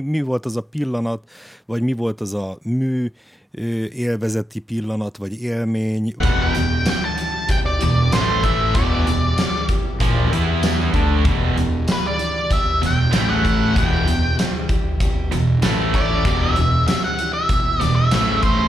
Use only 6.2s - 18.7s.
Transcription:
Already playing: lead electric guitar F#5
6.23 fingered electric bass E1, steel-string acoustic guitar E2 B2 E3 G3 E4 G4, overdriven electric guitar E2 B2 E3, kick, closed hi-hat
6.42 lead electric guitar G5
6.55 fingered electric bass E1, overdriven electric guitar E2 B2, steel-string acoustic guitar E3 G3 E4 G4, closed hi-hat
6.84 steel-string acoustic guitar E3 G3 E4 G4, snare, closed hi-hat, tambourine
6.90 lead electric guitar G5
7.04 lead electric guitar A5
7.18 steel-string acoustic guitar E3 G3 E4 G4, closed hi-hat
7.48 steel-string acoustic guitar E2 B2 E3 G3 E4 G4, lead electric guitar G5, kick, closed hi-hat
7.66 lead electric guitar D5
7.79 fingered electric bass E1, overdriven electric guitar E2 B2, steel-string acoustic guitar E3 G3 E4 G4, closed hi-hat
8.11 fingered electric bass A1, overdriven electric guitar A2 E3 A3, steel-string acoustic guitar E3 A3, lead electric guitar C5, snare, closed hi-hat, tambourine
8.43 steel-string acoustic guitar A3 E4 A4, lead electric guitar E5, kick, closed hi-hat
8.74 fingered electric bass E1, overdriven electric guitar E2 B2 E3, steel-string acoustic guitar E2 B2 E3 G3 E4 G4, lead electric guitar D5, kick, closed hi-hat
9.06 fingered electric bass E1, overdriven electric guitar E2 B2, steel-string acoustic guitar E3 G3 E4 G4, closed hi-hat
9.38 steel-string acoustic guitar E3 G3 E4 G4, snare, closed hi-hat, tambourine
9.69 steel-string acoustic guitar E3 G3 E4 G4, kick, closed hi-hat
10.00 fingered electric bass A#1, steel-string acoustic guitar E2 E3 G3 E4 G4, overdriven electric guitar A#2 F3 A#3, kick, closed hi-hat
10.31 fingered electric bass E2, overdriven electric guitar E3 B3 E4, steel-string acoustic guitar E3 G3 E4 G4, closed hi-hat
10.63 steel-string acoustic guitar E3 G3 E4 G4, snare, closed hi-hat, tambourine
10.94 fingered electric bass D2, overdriven electric guitar D3 A3 D4, steel-string acoustic guitar E3 G3 E4 G4, kick, closed hi-hat
11.24 fingered electric bass E1, overdriven electric guitar E2 B2 E3, steel-string acoustic guitar E2 B2 E3 G3 E4 G4, kick, closed hi-hat
11.56 fingered electric bass E1, overdriven electric guitar E2 B2, steel-string acoustic guitar E3 G3 E4 G4, closed hi-hat
11.87 steel-string acoustic guitar E3 G3 E4 G4, snare, closed hi-hat, tambourine
11.92 lead electric guitar B4
12.06 lead electric guitar D5
12.18 steel-string acoustic guitar E3 G3 E4 G4, closed hi-hat
12.50 steel-string acoustic guitar E2 B2 E3 G3 E4 G4, lead electric guitar E5, kick, closed hi-hat
12.81 fingered electric bass E1, overdriven electric guitar E2 B2, steel-string acoustic guitar E3 G3 E4 G4, snare, closed hi-hat
12.86 lead electric guitar G5
13.12 fingered electric bass A1, overdriven electric guitar A2 E3 A3, steel-string acoustic guitar E3 A3 E4 A4, snare, closed hi-hat, tambourine
13.30 lead electric guitar F#5
13.44 steel-string acoustic guitar A3 E4 A4, kick, closed hi-hat
13.75 fingered electric bass E1, steel-string acoustic guitar E2 B2 E3 G3 E4 G4, overdriven electric guitar E2 B2 E3, lead electric guitar G5, kick, closed hi-hat
14.07 fingered electric bass E1, overdriven electric guitar E2 B2, steel-string acoustic guitar E3 G3 E4 G4, closed hi-hat
14.38 steel-string acoustic guitar E3 G3 E4 G4, snare, closed hi-hat, tambourine
14.69 steel-string acoustic guitar E3 G3 E4 G4, kick, closed hi-hat
15.00 steel-string acoustic guitar E2 B2 E3 G3 E4 G4, kick, closed hi-hat
15.30 fingered electric bass E1, overdriven electric guitar E2 B2, steel-string acoustic guitar E3 G3 E4 G4, closed hi-hat
15.62 fingered electric bass A1, overdriven electric guitar A2 E3 A3, steel-string acoustic guitar E3 A3 E4 A4, snare, closed hi-hat, tambourine
15.93 steel-string acoustic guitar A3 E4 A4, lead electric guitar D5, kick, closed hi-hat
16.25 fingered electric bass E1, steel-string acoustic guitar E2 B2 E3 G3 E4 G4, overdriven electric guitar E2 B2 E3, kick, closed hi-hat
16.42 lead electric guitar E5
16.56 fingered electric bass E1, overdriven electric guitar E2 B2, steel-string acoustic guitar E3 G3 E4 G4, closed hi-hat
16.87 steel-string acoustic guitar E3 G3 E4 G4, lead electric guitar E5, snare, closed hi-hat, tambourine
17.04 lead electric guitar F#5
17.19 steel-string acoustic guitar E3 G3 E4 G4, closed hi-hat
17.33 lead electric guitar E5
17.49 steel-string acoustic guitar E2 B2 E3 G3 E4 G4, kick, closed hi-hat
17.81 fingered electric bass E1, overdriven electric guitar E2 B2, steel-string acoustic guitar E3 G3 E4 G4, lead electric guitar D5, snare, closed hi-hat
17.96 lead electric guitar E5
18.11 fingered electric bass A1, overdriven electric guitar A2 E3 A3, steel-string acoustic guitar E3 A3 E4 A4, snare, closed hi-hat, tambourine
18.43 steel-string acoustic guitar A3 E4 A4, lead electric guitar C5, kick, closed hi-hat

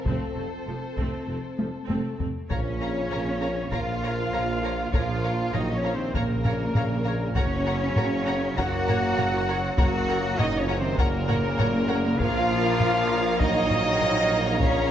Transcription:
Already playing: french horn section F3 C4
0.04 double bass section F1, tuba F1, cello section F2, viola section A3 C4, violin section A4 C5, taiko
0.36 double bass section F1, tuba F1, cello section F2, viola section A3 C4
0.67 double bass section F1, tuba F1, cello section F2, viola section F3 A3
0.97 double bass section F1, tuba F1, cello section F2, viola section A3 C4, taiko
1.27 double bass section F1, tuba F1, cello section F2, viola section A3 C4
1.58 tuba F1, double bass section F1, cello section F2, viola section F3 A3, taiko high
1.88 double bass section F1, tuba F1, cello section F2, viola section A3 C4, taiko high
2.19 tuba F1, double bass section F1, cello section F2, viola section A3 C4, taiko low
2.50 double bass section A#1, tuba A#1, trombone section C#3, french horn section F3, cello section C#4, viola section A#4 C#5, violin section C#5 F5 A#5, trumpet section C#5, taiko
2.81 viola section A#4 C#5, violin section F5 A#5
3.11 tuba A#1, double bass section A#1, viola section A#4 C#5, violin section F5 A#5
3.41 viola section A#4 C#5, violin section F5 A#5
3.72 tuba A#1, double bass section A#1, trombone section F3, french horn section A#3, cello section F4, viola section A#4 C#5, violin section F5 A#5, trumpet section F5, taiko
4.03 viola section A#4 C#5, violin section F5 A#5
4.33 double bass section A#1, tuba A#1, viola section A#4 C#5, violin section F5 A#5
4.63 viola section A#4 C#5, violin section F5 A#5
4.93 double bass section A#1, tuba A#1, trombone section F3, french horn section A#3, cello section F4, viola section A#4 C#5, trumpet section F5, violin section F5 A#5, taiko
5.23 viola section A#4 C#5, violin section F5 A#5
5.53 double bass section A#1, tuba A#1, trombone section D#3, french horn section F#3, cello section D#4, viola section A#4 C#5, violin section D#5 F5 A#5, trumpet section D#5, taiko low-mid
5.73 trombone section C#3, french horn section F3, cello section C#4, violin section C#5, trumpet section C#5
5.84 viola section A#4 C#5, violin section F5 A#5
5.93 trombone section C3, french horn section D#3, cello section C4, violin section C5, trumpet section C5
6.14 double bass section A#1, tuba A#1, trombone section A#2, french horn section C#3, cello section A#3, trumpet section A#4, violin section A#4 F5 A#5, viola section A#4 C#5, taiko
6.44 viola section A#4 C#5, violin section F5 A#5, taiko low-mid
6.74 double bass section A#1, tuba A#1, viola section A#4 C#5, violin section F5 A#5, taiko low-mid
7.04 viola section A#4 C#5, violin section F5 A#5
7.34 double bass section F#1, tuba F#1, trombone section C#3, french horn section F#3, cello section C#4, viola section A#4 C#5, trumpet section C#5, violin section C#5 F#5 A#5, taiko
7.66 viola section A#4 C#5, violin section F#5 A#5
7.96 double bass section F#1, tuba F#1, viola section A#4 C#5, violin section F#5 A#5, taiko low-mid
8.26 viola section A#4 C#5, violin section F#5 A#5
8.57 double bass section F#1, tuba F#1, trombone section F#3, french horn section A#3, cello section F#4, viola section A#4 C#5, violin section F#5 A#5, trumpet section F#5, taiko
8.87 viola section A#4 C#5, violin section F#5 A#5, taiko low-mid
9.17 tuba F#1, double bass section F#1, viola section A#4 C#5, violin section F#5 A#5, taiko low-mid
9.47 viola section A#4 C#5, violin section F#5 A#5
9.77 tuba F#1, double bass section F#1, trombone section F#3, french horn section A#3, cello section F#4, viola section A#4 C#5, violin section F#5 A#5, trumpet section F#5, taiko
10.08 viola section A#4 C#5, violin section F#5 A#5
10.37 tuba F#1, double bass section F#1, trombone section D#3, french horn section F#3, cello section D#4, viola section A#4 C#5, violin section D#5 F#5 A#5, trumpet section D#5, taiko low-mid
10.57 trombone section C#3, french horn section F3, cello section C#4, violin section C#5, trumpet section C#5
10.68 viola section A#4 C#5, violin section F#5 A#5
10.77 trombone section C3, french horn section D#3, cello section C4, violin section C5, trumpet section C5
10.97 double bass section F#1, tuba F#1, trombone section A#2, french horn section C#3, cello section A#3, violin section A#4 F#5 A#5, trumpet section A#4, viola section A#4 C#5, taiko
11.28 viola section A#4 C#5, violin section F#5 A#5, taiko low-mid
11.58 double bass section F#1, tuba F#1, viola section A#4 C#5, violin section F#5 A#5, taiko low-mid
11.88 viola section A#4 C#5, violin section F#5 A#5
12.19 double bass section A#1, tuba A#1, trombone section F3, french horn section A#3, cello section F4, viola section A#4 C#5, trumpet section F5, violin section F5 A#5, taiko
12.80 taiko low-mid
13.39 trombone section D#3, french horn section F#3, cello section D#4, violin section D#5, trumpet section D#5, taiko
13.70 taiko low-mid
14.01 taiko low-mid
14.59 trombone section C#3, french horn section F3, cello section C#4, violin section C#5, trumpet section C#5, taiko

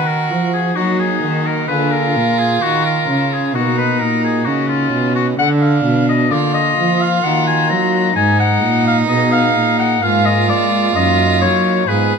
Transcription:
Already playing: pipe organ D#3, cello D#3, violin F#4
0.07 oboe A#4
0.30 cello F3, pipe organ F3
0.54 oboe G#4
0.75 cello F#3, pipe organ F#3 A#3 D#4 F#4, violin D#4, oboe F#4
0.99 oboe G#4
1.22 cello D#3, pipe organ D#3
1.46 oboe A#4
1.68 cello D3, pipe organ D3 A#3 F4 G#4, violin F4, oboe B4
1.92 oboe A#4
2.16 cello A#2, pipe organ A#2
2.38 oboe G#4
2.62 pipe organ D#3, cello D#3, oboe F#4
2.85 oboe A#4
3.07 pipe organ C#3, cello C#3
3.33 oboe G#4
3.53 pipe organ B2 A#3 D#4 F#4, cello B2, violin D#4, oboe F#4
3.78 oboe B4
3.98 pipe organ A#2, cello A#2, oboe A#4
4.24 oboe G#4
4.45 pipe organ C#3 A#3 D#4 F#4, cello C#3, violin C#4, oboe F#4
4.69 oboe F4
4.92 pipe organ B2, cello B2
5.16 oboe F#4
5.36 pipe organ D3, cello D3, violin D4, oboe F#5
5.62 oboe F5
5.84 pipe organ B2, cello B2
6.09 oboe D#5
6.30 pipe organ D3 A#3 F4, cello D3, violin F4, oboe D5
6.54 oboe D#5
6.76 pipe organ F3, cello F3
7.01 oboe F5
7.22 pipe organ D#3 A#3 D#4 F#4, cello D#3, oboe F#5
7.47 oboe G#5
7.69 pipe organ F#3, cello F#3, oboe A#5
8.15 pipe organ G#2 G#3, cello G#2, violin D#4, oboe G#5
8.40 oboe F#5
8.62 pipe organ A#2, cello A#2
8.87 oboe F5
9.08 pipe organ B2 B3 D#4 G#4, cello B2, oboe D#5
9.32 oboe F5
9.54 pipe organ A#2, cello A#2
9.79 oboe F#5
10.01 pipe organ G#2 G#3 A#3 F4 A#4, cello G#2, violin F4, oboe F5
10.26 oboe D#5
10.48 pipe organ G#3, cello G#3, oboe D5
10.94 pipe organ F#2 A#3 D#4 A#4, cello F#2, oboe D#5
11.40 pipe organ F#3, cello F#3, oboe C#5
11.87 pipe organ G#2 G#3 B3 D#4 F4, cello G#2, violin G#4, oboe B4

